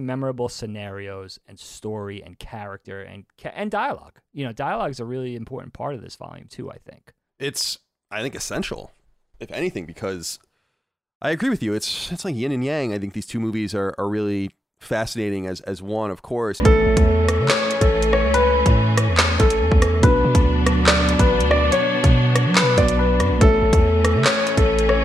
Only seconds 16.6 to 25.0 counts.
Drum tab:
HH |x--x--x-x-xx-x--|x--x--x-x-xx--x-|x--x--x-x-xx-x--|x--x--x-x-xx--x-|
CP |--------x-------|--------x-------|--------x-------|--------x-------|
SD |------r-o-----r-|------r-o-----r-|------r-o-----r-|------r-o-----r-|
BD |o--o-------o----|---o------o--o--|o--o-------o----|---o------o-----|

HH |x--x--x-x-xx-x--|
CP |--------x-------|
SD |------r-o-----r-|
BD |o--o-------o----|